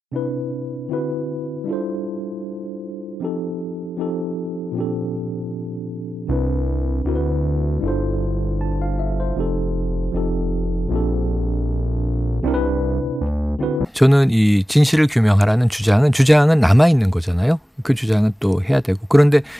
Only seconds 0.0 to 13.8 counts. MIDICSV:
0, 0, Header, 1, 3, 480
1, 0, Start_track
1, 0, Key_signature, 0, "major"
1, 0, Tempo, 769231
1, 77, Time_signature, 4, 2, 24, 8
1, 8642, End_track
2, 0, Start_track
2, 0, Title_t, "Tine electric piano"
2, 0, Program_c, 0, 4
2, 73, Note_on_c, 0, 48, 54
2, 80, Note_on_c, 0, 60, 47
2, 84, Note_on_c, 0, 62, 53
2, 94, Note_on_c, 0, 64, 49
2, 100, Note_on_c, 0, 71, 63
2, 198, Control_c, 0, 64, 127
2, 551, Note_off_c, 0, 60, 0
2, 554, Note_on_c, 0, 50, 52
2, 555, Note_off_c, 0, 48, 0
2, 559, Note_on_c, 0, 60, 51
2, 561, Note_off_c, 0, 62, 0
2, 561, Note_off_c, 0, 64, 0
2, 566, Control_c, 0, 64, 0
2, 568, Note_on_c, 0, 64, 53
2, 569, Note_off_c, 0, 71, 0
2, 573, Note_on_c, 0, 66, 48
2, 582, Note_on_c, 0, 71, 65
2, 680, Control_c, 0, 64, 127
2, 1024, Note_on_c, 0, 55, 57
2, 1034, Note_on_c, 0, 62, 51
2, 1036, Note_off_c, 0, 50, 0
2, 1038, Note_off_c, 0, 60, 0
2, 1038, Note_off_c, 0, 64, 0
2, 1045, Note_off_c, 0, 66, 0
2, 1045, Note_on_c, 0, 64, 46
2, 1047, Control_c, 0, 64, 0
2, 1050, Note_off_c, 0, 71, 0
2, 1055, Note_on_c, 0, 65, 49
2, 1065, Note_on_c, 0, 69, 48
2, 1078, Note_on_c, 0, 72, 59
2, 1164, Control_c, 0, 64, 127
2, 1971, Note_off_c, 0, 55, 0
2, 1976, Note_off_c, 0, 62, 0
2, 1982, Note_off_c, 0, 64, 0
2, 1987, Note_off_c, 0, 65, 0
2, 1992, Note_off_c, 0, 69, 0
2, 1998, Note_on_c, 0, 53, 57
2, 1999, Note_off_c, 0, 72, 0
2, 2004, Note_on_c, 0, 60, 53
2, 2007, Control_c, 0, 64, 0
2, 2012, Note_on_c, 0, 63, 55
2, 2017, Note_on_c, 0, 67, 50
2, 2025, Note_on_c, 0, 69, 64
2, 2103, Control_c, 0, 64, 127
2, 2468, Note_off_c, 0, 53, 0
2, 2475, Note_off_c, 0, 60, 0
2, 2475, Note_on_c, 0, 53, 54
2, 2482, Note_off_c, 0, 63, 0
2, 2482, Note_on_c, 0, 60, 48
2, 2486, Control_c, 0, 64, 0
2, 2487, Note_off_c, 0, 67, 0
2, 2489, Note_on_c, 0, 63, 52
2, 2491, Note_off_c, 0, 69, 0
2, 2496, Note_on_c, 0, 67, 51
2, 2503, Note_on_c, 0, 69, 64
2, 2598, Control_c, 0, 64, 127
2, 2942, Note_on_c, 0, 46, 57
2, 2946, Note_off_c, 0, 53, 0
2, 2953, Note_on_c, 0, 53, 51
2, 2958, Note_off_c, 0, 60, 0
2, 2963, Note_off_c, 0, 63, 0
2, 2965, Control_c, 0, 64, 0
2, 2965, Note_on_c, 0, 60, 48
2, 2966, Note_off_c, 0, 67, 0
2, 2970, Note_off_c, 0, 69, 0
2, 2975, Note_on_c, 0, 62, 53
2, 2986, Note_on_c, 0, 67, 55
2, 2997, Note_on_c, 0, 69, 65
2, 3062, Control_c, 0, 64, 127
2, 3891, Note_off_c, 0, 46, 0
2, 3896, Note_off_c, 0, 53, 0
2, 3902, Note_off_c, 0, 60, 0
2, 3907, Note_off_c, 0, 62, 0
2, 3913, Note_off_c, 0, 67, 0
2, 3914, Note_on_c, 0, 48, 58
2, 3918, Note_off_c, 0, 69, 0
2, 3921, Note_on_c, 0, 60, 51
2, 3927, Control_c, 0, 64, 0
2, 3928, Note_on_c, 0, 62, 56
2, 3934, Note_on_c, 0, 64, 53
2, 3941, Note_on_c, 0, 71, 65
2, 4019, Control_c, 0, 64, 127
2, 4396, Note_off_c, 0, 48, 0
2, 4396, Note_off_c, 0, 60, 0
2, 4397, Note_on_c, 0, 50, 55
2, 4403, Note_off_c, 0, 62, 0
2, 4403, Note_off_c, 0, 64, 0
2, 4404, Note_on_c, 0, 60, 49
2, 4406, Control_c, 0, 64, 0
2, 4409, Note_off_c, 0, 71, 0
2, 4410, Note_on_c, 0, 64, 52
2, 4416, Note_on_c, 0, 66, 56
2, 4423, Note_on_c, 0, 70, 51
2, 4454, Note_off_c, 0, 70, 0
2, 4464, Note_on_c, 0, 71, 61
2, 4506, Control_c, 0, 64, 127
2, 4862, Note_on_c, 0, 55, 58
2, 4873, Note_on_c, 0, 62, 56
2, 4876, Note_off_c, 0, 64, 0
2, 4877, Note_off_c, 0, 50, 0
2, 4881, Note_off_c, 0, 60, 0
2, 4884, Note_on_c, 0, 64, 53
2, 4886, Control_c, 0, 64, 0
2, 4887, Note_off_c, 0, 66, 0
2, 4895, Note_on_c, 0, 65, 52
2, 4905, Note_on_c, 0, 69, 55
2, 4911, Note_off_c, 0, 71, 0
2, 4916, Note_on_c, 0, 72, 68
2, 4996, Control_c, 0, 64, 127
2, 5132, Note_off_c, 0, 72, 0
2, 5372, Note_on_c, 0, 81, 51
2, 5489, Note_off_c, 0, 81, 0
2, 5501, Note_on_c, 0, 77, 55
2, 5599, Note_off_c, 0, 77, 0
2, 5612, Note_on_c, 0, 76, 56
2, 5729, Note_off_c, 0, 76, 0
2, 5741, Note_on_c, 0, 72, 51
2, 5810, Note_off_c, 0, 55, 0
2, 5816, Note_off_c, 0, 62, 0
2, 5821, Note_off_c, 0, 64, 0
2, 5827, Note_off_c, 0, 65, 0
2, 5832, Note_off_c, 0, 69, 0
2, 5840, Note_on_c, 0, 53, 59
2, 5846, Control_c, 0, 64, 0
2, 5846, Note_on_c, 0, 60, 51
2, 5852, Note_on_c, 0, 63, 57
2, 5860, Note_on_c, 0, 67, 53
2, 5867, Note_on_c, 0, 69, 67
2, 5947, Control_c, 0, 64, 127
2, 5963, Note_off_c, 0, 72, 0
2, 6310, Note_off_c, 0, 53, 0
2, 6317, Note_on_c, 0, 53, 59
2, 6318, Note_off_c, 0, 60, 0
2, 6325, Note_off_c, 0, 63, 0
2, 6326, Control_c, 0, 64, 0
2, 6326, Note_on_c, 0, 60, 49
2, 6329, Note_off_c, 0, 67, 0
2, 6332, Note_off_c, 0, 69, 0
2, 6332, Note_on_c, 0, 63, 51
2, 6339, Note_on_c, 0, 67, 53
2, 6345, Note_on_c, 0, 69, 62
2, 6427, Control_c, 0, 64, 127
2, 6784, Note_on_c, 0, 46, 58
2, 6788, Note_off_c, 0, 53, 0
2, 6795, Note_on_c, 0, 53, 58
2, 6798, Note_off_c, 0, 60, 0
2, 6805, Note_off_c, 0, 63, 0
2, 6805, Control_c, 0, 64, 0
2, 6806, Note_on_c, 0, 60, 53
2, 6808, Note_off_c, 0, 67, 0
2, 6811, Note_off_c, 0, 69, 0
2, 6816, Note_on_c, 0, 62, 56
2, 6826, Note_on_c, 0, 67, 58
2, 6836, Note_on_c, 0, 69, 67
2, 6908, Control_c, 0, 64, 127
2, 7732, Note_off_c, 0, 46, 0
2, 7737, Note_off_c, 0, 53, 0
2, 7743, Note_off_c, 0, 60, 0
2, 7748, Note_off_c, 0, 62, 0
2, 7753, Note_off_c, 0, 67, 0
2, 7756, Note_on_c, 0, 48, 92
2, 7758, Note_off_c, 0, 69, 0
2, 7763, Note_on_c, 0, 60, 83
2, 7765, Control_c, 0, 64, 0
2, 7770, Note_on_c, 0, 62, 82
2, 7778, Note_on_c, 0, 64, 76
2, 7785, Note_on_c, 0, 70, 78
2, 7815, Note_off_c, 0, 70, 0
2, 7825, Note_on_c, 0, 71, 102
2, 7891, Control_c, 0, 64, 127
2, 8237, Note_off_c, 0, 48, 0
2, 8240, Note_off_c, 0, 60, 0
2, 8244, Note_off_c, 0, 62, 0
2, 8245, Control_c, 0, 64, 0
2, 8248, Note_off_c, 0, 64, 0
2, 8271, Note_off_c, 0, 71, 0
2, 8350, Control_c, 0, 64, 127
2, 8478, Note_on_c, 0, 50, 76
2, 8485, Note_on_c, 0, 60, 70
2, 8492, Note_on_c, 0, 64, 63
2, 8499, Note_on_c, 0, 66, 62
2, 8504, Note_on_c, 0, 71, 79
2, 8642, Note_off_c, 0, 50, 0
2, 8642, Note_off_c, 0, 60, 0
2, 8642, Note_off_c, 0, 64, 0
2, 8642, Note_off_c, 0, 66, 0
2, 8642, Note_off_c, 0, 71, 0
2, 8642, End_track
3, 0, Start_track
3, 0, Title_t, "Analog synth bass"
3, 0, Program_c, 1, 38
3, 3922, Note_on_c, 1, 36, 75
3, 4376, Note_off_c, 1, 36, 0
3, 4401, Note_on_c, 1, 38, 76
3, 4855, Note_off_c, 1, 38, 0
3, 4884, Note_on_c, 1, 31, 78
3, 5816, Note_off_c, 1, 31, 0
3, 5844, Note_on_c, 1, 29, 67
3, 6297, Note_off_c, 1, 29, 0
3, 6324, Note_on_c, 1, 29, 70
3, 6777, Note_off_c, 1, 29, 0
3, 6803, Note_on_c, 1, 34, 80
3, 7735, Note_off_c, 1, 34, 0
3, 7762, Note_on_c, 1, 36, 94
3, 8105, Note_off_c, 1, 36, 0
3, 8134, Note_on_c, 1, 38, 45
3, 8176, Note_off_c, 1, 38, 0
3, 8241, Note_on_c, 1, 38, 82
3, 8456, Note_off_c, 1, 38, 0
3, 8484, Note_on_c, 1, 36, 46
3, 8535, Note_off_c, 1, 36, 0
3, 8610, Note_on_c, 1, 36, 91
3, 8642, Note_off_c, 1, 36, 0
3, 8642, End_track
0, 0, End_of_file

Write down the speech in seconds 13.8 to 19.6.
저는 이 진실을 규명하라는 주장은 주장은 남아 있는 거잖아요. 그 주장은 또 해야 되고 그런데